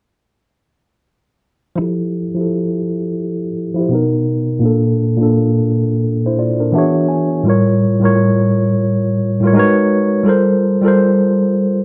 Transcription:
1.76 F3 E4
1.80 G4 A4
2.35 F3 E4 G4
2.41 A4
3.74 F3 E4
3.78 G4 C5
3.89 B2 B3
3.93 D#4 A#4
4.59 A#2 A#3 D4
4.66 A4
5.17 A#2 A#3 D4
5.23 A4
6.26 E4 C5
6.39 F4 D5
6.60 D4 A#4
6.72 E3 B3 D4 E5
6.76 F#4 G#4 C#5
7.08 G#5
7.43 A2 G3 F4
7.48 A#4 C#5
7.99 A2 G3 F4
8.04 A#4 C#5
9.41 A2 G3 F4
9.45 A#4 C#5
9.53 G#3 D#4 F#4 A#4
9.58 B4 C#5
10.23 G3 F4 A4
10.28 A#4 C5
10.81 G3 F4 A4
10.86 A#4 C5

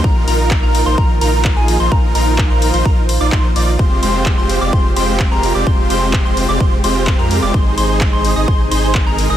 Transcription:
Already playing: D#3 A#3
0.04 A#1 F3 D#4 F4 A#4 A#5, kick
0.28 A#1 D#4 F4 A#4 A#5, open hi-hat
0.51 kick, clap
0.63 A#1 D#4 F4 A#4 A#5
0.75 open hi-hat
0.86 A#1 D#4 F4 C5 C6
0.98 A#1 D#4 F4 A#4 A#5, kick
1.21 A#1 D#4 F4 A#4 A#5, open hi-hat
1.45 kick, clap
1.57 A#1 D#4 F4 G#4 G#5
1.68 open hi-hat
1.80 A#1 D#4 F4 C5 C6
1.91 A#1 D#4 F4 A#4 C5 A#5, kick
2.15 A#1 D#4 F4 A#4 A#5, open hi-hat
2.38 kick, clap
2.50 A#1 D#4 F4 A#4 A#5
2.62 open hi-hat
2.74 A#1 D#4 F4 C5 C6, open hi-hat
2.85 A#1 D#4 F4 A#4 A#5, kick
3.09 open hi-hat
3.21 A#1 D#4 F4 D5 D6
3.32 A#1 D#4 F4 C5 C6, kick, clap
3.56 A#1 D#4 F4 D5 D6, open hi-hat
3.79 F1 C3 G#3 C4 F4 G4 C5 C6, kick
4.03 F1 G#3 C4 F4 G4 C5 C6, open hi-hat
4.26 kick, clap
4.38 F1 G#3 C4 F4 G4 C5 C6
4.49 open hi-hat
4.61 F1 G#3 C4 F4 G4 D5 D6
4.73 F1 G#3 C4 F4 G4 C5 C6, kick
4.96 F1 G#3 C4 F4 G4 C5 C6, open hi-hat
5.20 kick, clap
5.32 F1 G#3 C4 F4 G4 A#4 A#5
5.43 open hi-hat
5.55 F1 G#3 C4 F4 G4 D5 D6
5.67 F1 G#3 C4 F4 G4 C5 C6, kick
5.90 F1 G#3 C4 F4 G4 C5 C6, open hi-hat
6.13 kick, clap
6.25 F1 G#3 C4 F4 G4 C5 C6
6.37 open hi-hat
6.49 F1 G#3 C4 F4 G4 D5 D6
6.60 F1 G#3 C4 F4 G4 C5 C6, kick
6.84 F1 G#3 C4 F4 G4 C5 C6, open hi-hat
7.07 kick, clap
7.19 F2 G#3 C4 F4 G4 A#4 A#5
7.31 open hi-hat
7.42 F1 G#3 C4 F4 G4 D5 D6
7.54 G#1 D#3 D#4 G#4 C5 C6, kick
7.77 G#1 D#4 G#4 C5 C6, open hi-hat
8.01 kick, clap
8.13 G#1 D#4 G#4 C5 C6
8.25 open hi-hat
8.36 G#1 D#4 G#4 D#5 D#6
8.48 G#1 D#4 G#4 C5 C6, kick
8.71 G#1 D#4 G#4 C5 C6, open hi-hat
8.95 kick, clap
9.06 G#1 D#4 G#4 A#4 A#5
9.19 open hi-hat
9.30 G#1 D#4 G#4 D#5 D#6

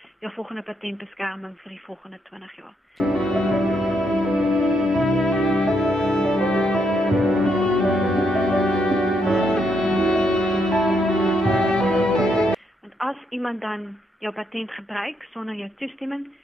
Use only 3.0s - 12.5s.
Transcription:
Already playing: B1 G3 D4 E4 B4 D5 E5
3.14 E4 F#4
3.32 G3 E5
3.51 B2 E4 D5
3.70 B4
3.88 E4
4.06 G3
4.25 D4 B4
4.42 B4
4.59 E4
4.78 G3
4.94 C2 G3 E4 E5
5.13 B4
5.32 E4 G4
5.50 G3
5.67 G2 A4 E5
5.88 B4
6.05 E4
6.22 G3 D5
6.40 G4 C5
6.57 B4
6.75 E4
6.93 G3
7.09 B1 B3 D4 F#4 B4 F#5
7.29 B4
7.46 D4 F#4
7.65 G3
7.80 F#2 G4 D5
8.01 B4
8.18 D4
8.35 G3 E5
8.52 D5
8.73 B4
8.91 D4
9.07 G3
9.23 A1 G3 E4 A4 C#5 E5
9.42 E5
9.59 G3 E4 F#4
9.79 G3
9.93 E2 G3
9.98 E4
10.15 E5
10.31 G3 E4
10.53 G3
10.69 G3 E4 A5
10.90 E5
11.07 G3 E4 F#4
11.26 G3
11.43 B1 G3 E4 G4 G5
11.63 E5
11.80 G3 E4 B4
11.99 G3
12.15 B2 G3 E4 A4 D5
12.36 E5
12.50 G3

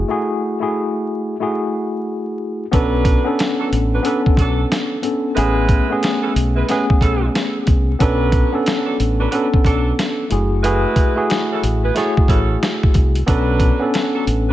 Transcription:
0.08 A3 E4 F#4 G#4
0.60 A3 E4 F#4 G#4
1.40 A3 E4 F#4 G#4
2.71 B1 F#3 B3 C#4 D4 A4 B4, kick, closed hi-hat
3.05 kick, closed hi-hat
3.24 B3 C#4 D4 A4
3.39 snare, closed hi-hat
3.59 F#3 D4 A4
3.72 A1, closed hi-hat
3.94 F#3 D4 B4
4.02 F#3 B3 C#4 D4 A4 B4, closed hi-hat
4.26 muted fingered electric bass stroke, kick
4.37 B1 F#3 D4 A4, kick, closed hi-hat
4.72 snare, closed hi-hat
5.02 B3 C#4 D4 A4, closed hi-hat
5.35 A1 G#3 A3 B3 C#4 E4 G#4 B4, closed hi-hat
5.69 kick, closed hi-hat
5.90 A3 B3 C#4 G#4
6.03 snare, closed hi-hat
6.22 E3 C#4 A4
6.36 B1, closed hi-hat
6.56 G#3 E4 B4
6.69 G#3 A3 B3 C#4 E4 G#4 B4, snare, closed hi-hat
6.90 muted fingered electric bass stroke, kick
7.01 B1 E3 C#4 A4, kick, closed hi-hat
7.35 snare, closed hi-hat
7.67 C2, kick, closed hi-hat
7.99 B1 F#3 B3 C#4 D4 A4 B4, kick, closed hi-hat
8.32 kick, closed hi-hat
8.52 B3 C#4 D4 A4
8.66 snare, closed hi-hat
8.86 F#3 D4 A4
8.99 A1, closed hi-hat
9.19 F#3 D4 B4
9.31 F#3 B3 C#4 D4 A4 B4, closed hi-hat
9.54 muted fingered electric bass stroke, kick
9.65 B1 F#3 D4 A4, kick, closed hi-hat
9.99 snare, closed hi-hat
10.30 F#1 A3 E4 F#4 G#4, closed hi-hat
10.63 G#3 A3 E4 F#4 G#4 B4, closed hi-hat
10.96 kick, closed hi-hat
11.15 A3 E4 F#4 G#4
11.30 snare, closed hi-hat
11.52 E3 C#4 A4
11.63 A1, closed hi-hat
11.84 B3 G#4 B4
11.95 A3 E4 F#4 G#4 C#5, snare, closed hi-hat
12.17 muted fingered electric bass stroke, kick
12.28 A1 E3 C#4 A4, kick, closed hi-hat
12.63 snare, closed hi-hat
12.83 kick
12.94 C2, kick, closed hi-hat
13.15 closed hi-hat
13.26 B1 F#3 B3 C#4 D4 A4 B4, kick, closed hi-hat
13.60 kick, closed hi-hat
13.79 B3 C#4 D4 A4
13.94 snare, closed hi-hat
14.14 F#3 D4 A4
14.27 A1, closed hi-hat
14.49 F#3 D4 B4

